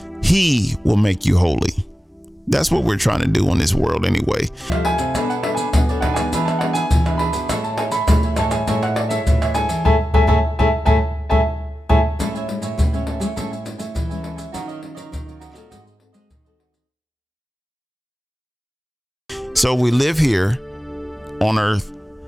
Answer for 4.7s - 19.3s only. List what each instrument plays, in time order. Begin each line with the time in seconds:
Already playing: nylon-string guitar C3 F3, grand piano E5
4.72 nylon-string guitar A3 E4 G4, cavaquinho A4 C5 F5, pandeiro, tamborim, maracas
4.85 cavaquinho E4 A4 C5 F5, grand piano G#5, pandeiro
4.99 nylon-string guitar C3, pandeiro, maracas
5.15 nylon-string guitar B2 B3 D4 A4 C#5, cavaquinho D4 A4 B4 D5, pandeiro, tamborim, maracas, surdo
5.30 grand piano F#5, pandeiro, maracas
5.43 cavaquinho D4 A4 B4 D5, nylon-string guitar D4 A4 C#5, grand piano E5, pandeiro, tamborim
5.55 cavaquinho D4 A4 B4, grand piano G#5, pandeiro, maracas
5.59 cavaquinho D5
5.73 nylon-string guitar F#3 B3, pandeiro, tamborim, maracas, surdo
5.89 nylon-string guitar D4 A4 C#5, cavaquinho A4 B4 D5, pandeiro, maracas
6.01 nylon-string guitar D#3, cavaquinho D4 A4 B4 D5, grand piano F#5, pandeiro, tamborim, surdo
6.14 nylon-string guitar B3 D4, cavaquinho B4 D5, grand piano G#5, pandeiro, tamborim, maracas
6.18 nylon-string guitar G#4, cavaquinho A4
6.33 nylon-string guitar E3, cavaquinho D4 G#4 B4 E5, pandeiro, maracas, surdo
6.45 cavaquinho B4 E5, grand piano A5, pandeiro, tamborim, maracas
6.50 cavaquinho G#4
6.59 nylon-string guitar B3 D4 G#4, cavaquinho D4 G#4 B4, grand piano F#5, pandeiro, tamborim
6.63 cavaquinho E5
6.73 cavaquinho D4 G#4 B4 E5, grand piano G#5, pandeiro, maracas
6.91 nylon-string guitar B2 E3, pandeiro, maracas, surdo
7.05 nylon-string guitar B3 D4 G#4, cavaquinho G#4 B4 E5, pandeiro, tamborim, maracas
7.18 cavaquinho D4 G#4 B4 E5, grand piano B5, pandeiro
7.33 nylon-string guitar B2, pandeiro, maracas
7.49 nylon-string guitar A2 A3 E4 G#4 C#5, cavaquinho A4 C#5 E5 G#5, pandeiro, tamborim, maracas, surdo
7.64 grand piano A5, pandeiro, maracas
7.78 nylon-string guitar E4 G#4 C#5, cavaquinho A4 C#5 E5 G#5, grand piano G#5, pandeiro, tamborim
7.92 cavaquinho A4 C#5 E5 G#5, grand piano B5, pandeiro, maracas
8.08 nylon-string guitar E3 A3 E4 G#4 C#5, pandeiro, tamborim, maracas, surdo
8.23 cavaquinho C#5 E5 G#5, pandeiro, maracas
8.36 nylon-string guitar A2, cavaquinho A4 C#5 E5 G#5, grand piano A5, pandeiro, tamborim, maracas
8.51 nylon-string guitar E4 G#4 C#5, cavaquinho C#5 E5 G#5, grand piano G#5, pandeiro, tamborim, maracas
8.67 nylon-string guitar A2 A3 E4 G#4 C#5, cavaquinho A4 C#5 E5 G#5, pandeiro, maracas, surdo
8.82 cavaquinho C#5 E5 G#5, grand piano F#5, pandeiro, tamborim, maracas
8.95 cavaquinho A4 C#5 E5 G#5, grand piano D5, pandeiro, tamborim
9.09 nylon-string guitar E4 G#4 C#5, cavaquinho A4 C#5 E5 G#5, grand piano E5, pandeiro, maracas
9.27 nylon-string guitar A2 E3, pandeiro, maracas, surdo
9.42 cavaquinho C#5 E5 G#5, pandeiro, tamborim, maracas
9.54 nylon-string guitar E4 G#4 C#5, cavaquinho A4 C#5 E5 G#5, grand piano G#5, pandeiro, maracas
9.69 nylon-string guitar E3, pandeiro, maracas
9.85 nylon-string guitar A2 E4 G#4 A4, cavaquinho A4 C#5 E5, grand piano E5 G#5 A5, surdo
10.13 nylon-string guitar A2 E4 G#4 A4, cavaquinho A4 C#5 E5, grand piano E5 G#5 A5, surdo
10.27 nylon-string guitar A2 E4 G#4 A4, cavaquinho A4 C#5 E5, grand piano E5 G#5 A5, surdo
10.59 nylon-string guitar A2 E4 G#4 A4, cavaquinho A4 C#5 E5, grand piano E5 G#5 A5, surdo
10.85 nylon-string guitar A2 E4 G#4 A4, cavaquinho A4 C#5 E5, grand piano E5 G#5 A5, surdo
11.30 nylon-string guitar A2 E4 G#4 A4, cavaquinho A4 C#5 E5, grand piano E5 G#5 A5, surdo
11.89 nylon-string guitar A2 E4 G#4 A4, cavaquinho A4 C#5 E5, grand piano E5 G#5 A5, surdo
12.19 nylon-string guitar A2 G#3 C#4 E4, cavaquinho A4 C#5 E5 G#5, pandeiro, maracas, surdo
12.35 cavaquinho C#5 E5 G#5, pandeiro, maracas
12.48 nylon-string guitar G#3 C#4 E4, muted cavaquinho stroke, pandeiro
12.62 nylon-string guitar A2, cavaquinho C#5 E5 G#5, pandeiro, maracas
12.78 nylon-string guitar A2 E3, pandeiro, maracas, surdo
12.93 nylon-string guitar G#3 C#4 E4, cavaquinho C#5 E5 G#5, pandeiro, maracas
13.06 cavaquinho A4 C#5 E5 G#5, pandeiro
13.20 nylon-string guitar G#3 A3 C#4 E4, cavaquinho C#5 E5 G#5, pandeiro, maracas
13.36 nylon-string guitar A2 G#3 C#4 E4, cavaquinho A4 C#5 E5 G#5, pandeiro, maracas, surdo
13.51 cavaquinho C#5 E5 G#5, pandeiro, maracas
13.65 nylon-string guitar G#3 C#4 E4, muted cavaquinho stroke, pandeiro, maracas
13.78 nylon-string guitar A3, cavaquinho C#5 E5 G#5, pandeiro, maracas
13.95 nylon-string guitar E3, pandeiro, maracas, surdo
14.10 nylon-string guitar G#3 C#4 E4, cavaquinho C#5 E5 G#5, pandeiro, maracas
14.23 cavaquinho A4 C#5 E5 G#5, pandeiro
14.36 cavaquinho C#5 E5 G#5, pandeiro, maracas
14.52 nylon-string guitar D#3 F#3 C#4 F4, cavaquinho F#4 A#4 C#5 D#5, pandeiro, maracas, surdo
14.68 cavaquinho A#4 C#5 D#5, pandeiro, maracas
14.81 nylon-string guitar F#3 C#4 F4, muted cavaquinho stroke, pandeiro
14.95 nylon-string guitar D#3, cavaquinho A#4 C#5 D#5, pandeiro, maracas
15.12 nylon-string guitar A#2 D#3, pandeiro, maracas, surdo
15.26 nylon-string guitar F#3 C#4 F4, cavaquinho A#4 C#5 D#5, pandeiro, maracas
15.39 cavaquinho F#4 A#4 C#5 D#5, pandeiro, maracas
15.53 nylon-string guitar A#2 C4 F#4 A4, cavaquinho A#4 C#5 D#5, pandeiro, maracas
15.70 nylon-string guitar G#2 G#3, cavaquinho F#4 G#4 C5 D#5, pandeiro, maracas, surdo
15.87 cavaquinho G#4 C5, pandeiro, maracas
15.98 nylon-string guitar C4 F#4 A4, muted cavaquinho stroke, pandeiro
16.13 nylon-string guitar G#3, cavaquinho G#4 C5 D#5, pandeiro, maracas
16.30 nylon-string guitar D#3, pandeiro, maracas, surdo
16.45 nylon-string guitar C4 F#4 A4, cavaquinho G#4 C5 D#5, pandeiro, maracas
16.58 cavaquinho F#4 G#4 C5 D#5, pandeiro
16.72 cavaquinho G#4 C5 D#5, pandeiro, maracas